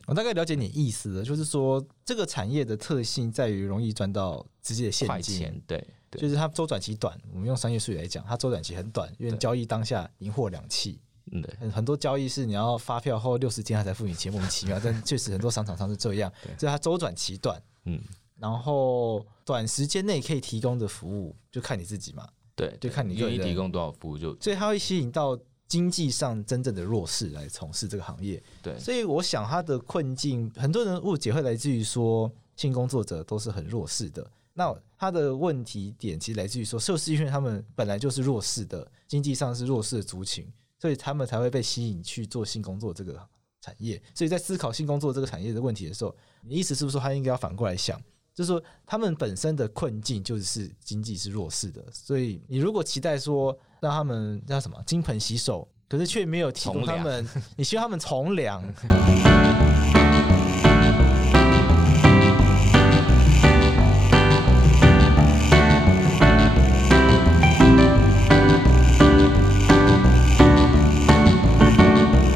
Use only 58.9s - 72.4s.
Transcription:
58.90 F#2, high conga, long guiro
59.08 F#2
59.25 A1 A3 D4 F#4, high conga, low conga, short guiro
59.44 short guiro
59.60 D2, high conga, long guiro
59.95 A3 D4 F#4, high conga, short guiro
60.12 short guiro
60.30 F#2, high conga, long guiro
60.64 A1 A3 D4 F#4, high conga, short guiro
60.82 short guiro
61.00 C2, high conga, long guiro
61.34 C4 E4 G4, high conga, short guiro
61.52 low conga, short guiro
61.69 E2, high conga, long guiro
61.87 high conga
62.04 G2 C4 E4 G4, high conga, low conga, short guiro
62.21 short guiro
62.39 G1, high conga, long guiro
62.74 B3 D4 G4, high conga, short guiro
62.91 high conga, short guiro
63.09 B1, high conga, long guiro
63.27 high conga
63.43 D2 B3 D4 G4, high conga, short guiro
63.61 short guiro
63.78 G1, high conga, long guiro
64.12 B3 D4 G4, high conga, short guiro
64.30 high conga, short guiro
64.47 B1, high conga, long guiro
64.65 high conga
64.82 E2 B3 D4 G4, high conga, low conga, short guiro
65.00 D2, short guiro
65.17 D2, high conga, long guiro
65.52 A3 D4 F#4, high conga, short guiro
65.69 high conga, short guiro
65.87 F#2, high conga, long guiro
66.05 high conga
66.21 A1 A3 D4 F#4, high conga, short guiro
66.39 short guiro
66.56 C2, high conga, long guiro
66.91 C4 E4 G4, high conga, short guiro
67.08 low conga, short guiro
67.26 E2, high conga, long guiro
67.43 G5, high conga
67.60 A1 C4 E4 G4 E5, high conga, low conga, short guiro
67.78 D5, short guiro
67.95 G1, high conga, long guiro
68.30 B3 D4 G4, high conga, short guiro
68.48 high conga, short guiro
68.65 B1, high conga, long guiro
69.00 D2 B3 D4 G4, high conga, short guiro
69.18 short guiro
69.35 G1, high conga, long guiro
69.69 B3 D4 G4, high conga, short guiro
69.87 low conga, short guiro
70.04 B1, high conga, long guiro
70.39 D2 B3 D4 F#4, high conga, low conga, short guiro
70.56 short guiro
70.73 D2, high conga, long guiro
71.08 A3 D4 F#4, high conga, short guiro
71.26 F#2, high conga, short guiro
71.44 A1, high conga, long guiro
71.61 A3 D4 F#4, high conga
71.78 F#2 A3 D4 F#4, high conga, short guiro
71.96 short guiro
72.13 C2, high conga, long guiro

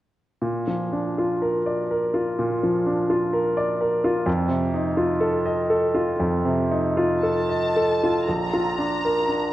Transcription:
0.42 A#2
0.67 F3
0.92 D4
1.18 F4
1.42 A#4
1.66 D5
1.91 A#4
2.14 F4
2.39 A#2
2.63 F3
2.86 D4
3.10 F4
3.33 A#4
3.57 D5
3.81 A#4
4.04 F4
4.26 F2
4.49 C3
4.74 D#4
4.97 F4
5.21 A4
5.46 D#5
5.70 A4
5.95 F4
6.20 F2
6.45 C3
6.71 D#4
6.97 F4
7.22 A4 A5
7.49 D#5
7.77 A4
8.04 F4
8.27 A#1 A#5
8.53 F4
8.78 D4
9.05 A#4
9.29 D4

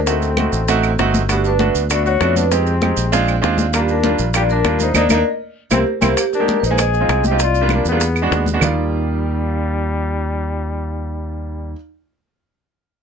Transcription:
Already playing: D2
0.06 A3 C4 D#4 F#4 A4, high bongo, high conga, maracas
0.21 high bongo, high conga, maracas
0.37 A3 C4 D#4 F#4, high bongo, high conga, claves, maracas
0.53 A1, maracas
0.68 A3 C4 D#4 F#4, high bongo, high conga, maracas
0.83 high conga, claves, maracas
0.99 G1 A3 C4 D#4 F#4, high bongo, low bongo, high conga, maracas
1.14 high bongo, high conga, maracas
1.29 A3 B3 D4 F#4 G4, high bongo, high conga, claves, maracas
1.44 D4 B4, high bongo, high conga, maracas
1.59 A3 B3 D4 F#4, high bongo, high conga, maracas
1.75 D2, high conga, maracas
1.90 A3 B3 D4 F#4 D5, high bongo, claves, maracas
2.05 F#4 C#5, high bongo, high conga, maracas
2.21 F2 A3 B3 D4 F#4, high bongo, low bongo, high conga, claves, maracas
2.36 D4 B4, high bongo, high conga, maracas
2.52 G#3 C4 D#4 G4 G#4, high bongo, high conga, maracas
2.67 high bongo, high conga, maracas
2.81 G#3 C4 D#4 G4, high bongo, high conga, claves, maracas
2.97 A#1, maracas
3.12 G#3 C4 D4 F4, high bongo, high conga, maracas
3.28 high conga, claves, maracas
3.42 D#2 G#3 C4 D4 F4 D5, high bongo, low bongo, high conga, maracas
3.57 F5, high bongo, high conga, maracas
3.73 G3 A#3 D4 F4 G4, high bongo, high conga, claves, maracas
3.88 D4 A#4, high bongo, high conga, maracas
4.03 G3 A#3 D4 F4, high bongo, high conga, maracas
4.18 A#1, high conga, maracas
4.34 G3 A#3 D4 F4 G4 D5, high bongo, high conga, claves, maracas
4.49 D4 A#4, high bongo, high conga, maracas
4.64 D#2 G3 A#3 D4 F4, high bongo, low bongo, high conga, claves, maracas
4.79 D#4, high bongo, high conga, maracas
4.83 C5
4.94 D#2 A#3 D4 D#4 A#4 D5 D#5, low bongo, high conga, claves, maracas
5.09 D#2 A#3 D4 D#4 A#4 D5 D#5, low bongo, high conga, claves, maracas
5.71 C2 A#3 C4 E4 G4 A#4 C5, low bongo, high conga, claves, maracas
6.01 C2 A#3 C4 E4 G4 A#4 C5, low bongo, high conga, claves, maracas
6.17 A#3 G4, high bongo, high conga, claves, maracas
6.33 D4 A#4, high bongo, high conga, maracas
6.40 G#3 A#3 D#4 G4
6.48 high bongo, high conga, maracas
6.60 A#1 D4 B4, high conga, maracas
6.65 D#4 C5
6.70 G#3 A#3 D#4 G#4
6.78 G#4 D#5, high bongo, high conga, claves, maracas
6.94 high bongo, high conga, maracas
7.00 G#3 C4 D#4 F4
7.09 C2, high bongo, low bongo, high conga, claves, maracas
7.24 G4 D#5, high bongo, high conga, maracas
7.31 G#3 C4 D#4 F4
7.39 F4 D5, high bongo, high conga, maracas
7.54 high bongo, high conga, maracas
7.61 G3 A#3 D4 F4
7.69 A#4, high bongo, high conga, claves, maracas
7.74 D4
7.85 E2 B3 G#4, maracas
7.92 G3 A#3 D4 F4
8.01 high bongo, high conga, maracas
8.15 high conga, claves, maracas
8.22 G#3 B3 D4 F#4
8.31 D#2, high bongo, low bongo, high conga, maracas
8.46 high bongo, high conga, maracas
8.54 G#3 B3 D4 F#4
8.59 D#2 G3 A#3 D#4 D5, low bongo, low conga, claves, maracas
8.63 G3 F4

